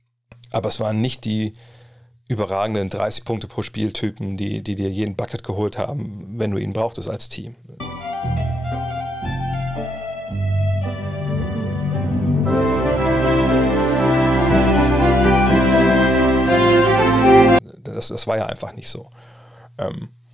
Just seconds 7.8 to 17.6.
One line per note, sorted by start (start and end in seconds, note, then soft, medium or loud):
7.80 8.11 B3 soft
7.80 8.11 D4 soft
7.80 8.11 G4 medium
7.80 8.11 D5 medium
8.00 8.12 F5 medium
8.14 8.24 G5 medium
8.24 8.63 E1 medium
8.24 8.64 E2 medium
8.24 8.30 G5 medium
8.37 8.45 E5 medium
8.64 8.75 F5 medium
8.73 9.11 C4 soft
8.73 9.11 G4 soft
8.73 9.11 C5 soft
8.73 8.87 G5 medium
8.88 9.00 F5 medium
9.00 9.25 G5 medium
9.24 9.65 F1 medium
9.24 9.65 F2 medium
9.24 9.37 A5 medium
9.40 9.52 G5 medium
9.52 9.77 F5 medium
9.75 10.16 A3 soft
9.75 10.16 D4 soft
9.75 10.16 A4 soft
9.75 10.16 D5 soft
9.75 10.30 E5 medium
10.30 10.73 G1 medium
10.30 10.73 G2 medium
10.30 10.37 G2 soft
10.30 10.84 E5 medium
10.39 10.46 G2 soft
10.47 10.54 G2 soft
10.55 10.62 G2 soft
10.63 10.70 G2 soft
10.71 10.77 G2 soft
10.79 10.85 G2 soft
10.84 10.93 G2 soft
10.84 10.90 B3 medium
10.84 11.25 G4 soft
10.84 11.25 D5 soft
10.84 11.93 D5 soft
10.95 11.01 G2 soft
10.95 11.25 G3 soft
11.02 11.09 G2 soft
11.10 11.17 G2 soft
11.18 11.24 G2 soft
11.26 11.33 G2 soft
11.26 11.40 A3 soft
11.34 11.41 G2 soft
11.39 11.82 D2 medium
11.39 11.49 G2 soft
11.39 11.53 B3 medium
11.50 11.57 G2 soft
11.50 11.67 A3 soft
11.58 11.64 G2 soft
11.65 11.72 G2 medium
11.65 11.93 B3 medium
11.74 11.79 G2 medium
11.80 11.87 G2 soft
11.88 11.95 G2 medium
11.93 12.02 G2 medium
11.93 12.06 C4 medium
11.93 12.33 G4 soft
11.93 12.33 D5 soft
12.03 12.10 G2 medium
12.03 12.34 B3 soft
12.11 12.18 G2 medium
12.19 12.25 G2 medium
12.26 12.33 G2 medium
12.34 12.41 G2 medium
12.34 12.40 A3 soft
12.45 16.45 C2 medium
12.45 12.57 G3 medium
12.45 12.94 G3 medium
12.45 12.86 C4 medium
12.45 12.82 C4 medium
12.45 15.46 D4 medium
12.45 12.95 E4 medium
12.45 12.94 A4 medium
12.45 12.81 C5 medium
12.45 12.82 C5 medium
12.45 12.94 C5 medium
12.45 12.57 E5 medium
12.45 13.97 E5 medium
12.71 12.83 G3 soft
12.71 12.83 E5 medium
12.84 12.99 D4 medium
12.84 12.91 D4 medium
12.84 12.90 D5 medium
12.84 12.98 D5 medium
12.96 13.09 G3 medium
12.96 13.49 G3 medium
12.96 13.22 E4 medium
12.96 13.49 E4 medium
12.96 13.49 G4 medium
12.96 13.48 C5 medium
12.96 13.21 E5 medium
12.96 13.05 E5 medium
12.96 13.09 E5 medium
13.22 13.35 G3 soft
13.22 13.34 E4 medium
13.22 13.49 E4 medium
13.22 13.48 E5 medium
13.22 13.35 E5 medium
13.48 13.60 G3 medium
13.48 13.99 G3 medium
13.48 13.74 C4 medium
13.48 13.76 C4 medium
13.48 13.99 E4 medium
13.48 14.00 A4 medium
13.48 13.74 C5 medium
13.48 13.98 C5 medium
13.48 13.75 C5 medium
13.48 13.60 E5 medium
13.74 13.86 G3 medium
13.74 14.00 D4 medium
13.74 13.99 D4 medium
13.74 14.00 D5 medium
13.74 13.83 D5 medium
13.74 13.86 E5 medium
13.98 14.11 G3 medium
13.98 14.50 G3 medium
13.98 14.37 E4 medium
13.98 14.49 E4 medium
13.98 14.40 E4 medium
13.98 15.95 G4 medium
13.98 14.49 C5 medium
13.98 14.37 E5 medium
13.98 14.11 E5 medium
13.98 14.37 E5 medium
13.98 14.49 G5 medium
14.24 14.36 G3 medium
14.24 14.36 E5 medium
14.36 14.50 F4 medium
14.36 14.51 F4 medium
14.36 14.49 F5 medium
14.36 14.50 F5 medium
14.49 15.21 C3 medium
14.49 14.61 G3 medium
14.49 14.99 G3 medium
14.49 14.75 E4 medium
14.49 14.62 E4 medium
14.49 14.99 F4 medium
14.49 14.61 B4 medium
14.49 14.98 B4 medium
14.49 14.56 E5 medium
14.49 14.75 E5 medium
14.49 14.99 G5 medium
14.74 14.86 G3 medium
14.74 14.99 D4 medium
14.74 14.86 D4 medium
14.74 14.85 B4 medium
14.74 14.81 D5 medium
14.74 15.00 D5 medium
14.99 15.11 G3 medium
14.99 15.49 G3 medium
14.99 15.07 F4 medium
14.99 15.11 F4 medium
14.99 15.49 F4 medium
14.99 15.11 B4 medium
14.99 15.48 B4 medium
14.99 15.49 D5 medium
14.99 15.25 F5 medium
14.99 15.06 F5 medium
15.24 15.36 G3 medium
15.24 15.32 G4 medium
15.24 15.52 G4 medium
15.24 15.36 B4 medium
15.24 15.49 G5 medium
15.24 15.50 G5 medium
15.48 16.20 C3 medium
15.48 15.61 G3 medium
15.48 16.48 G3 medium
15.48 15.74 C4 medium
15.48 16.22 E4 medium
15.48 16.24 E4 medium
15.48 16.48 E4 medium
15.48 15.61 C5 medium
15.48 16.47 C5 medium
15.48 16.22 E5 medium
15.48 15.97 E5 medium
15.48 16.24 E5 medium
15.73 15.85 G3 medium
15.73 15.99 B3 medium
15.73 15.85 C5 medium
15.98 16.10 G3 medium
15.98 16.47 C4 medium
15.98 16.48 G4 medium
15.98 16.10 C5 medium
15.98 16.47 E5 medium
16.22 16.35 G3 medium
16.22 16.34 C5 medium
16.48 17.59 A1 medium
16.48 16.59 F3 medium
16.48 16.96 F3 medium
16.48 16.95 C4 medium
16.48 16.96 C4 medium
16.48 16.95 F4 medium
16.48 16.84 F4 medium
16.48 16.84 F4 loud
16.48 16.59 C5 medium
16.48 16.95 C5 medium
16.48 16.83 F5 medium
16.48 16.84 F5 loud
16.72 16.84 F3 medium
16.72 16.84 C5 medium
16.86 16.99 G4 medium
16.86 17.00 G4 loud
16.86 16.99 G5 medium
16.98 17.09 F3 medium
16.98 17.48 F3 medium
16.98 17.48 C4 medium
16.98 17.48 F4 medium
16.98 17.07 A4 loud
16.98 17.23 A4 medium
16.98 17.10 C5 medium
16.98 17.48 C5 medium
16.98 17.04 A5 medium
16.98 17.07 A5 medium
17.22 17.35 F3 medium
17.22 17.48 G4 medium
17.22 17.50 G4 loud
17.22 17.36 C5 medium
17.22 17.49 G5 loud
17.22 17.49 G5 medium
17.48 17.59 F3 medium
17.48 17.59 C4 medium
17.48 17.59 F4 medium
17.48 17.59 F4 loud
17.48 17.59 C5 medium
17.48 17.59 F5 loud
17.48 17.59 F5 medium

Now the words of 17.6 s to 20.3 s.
Das, das war ja einfach nicht so. Ähm,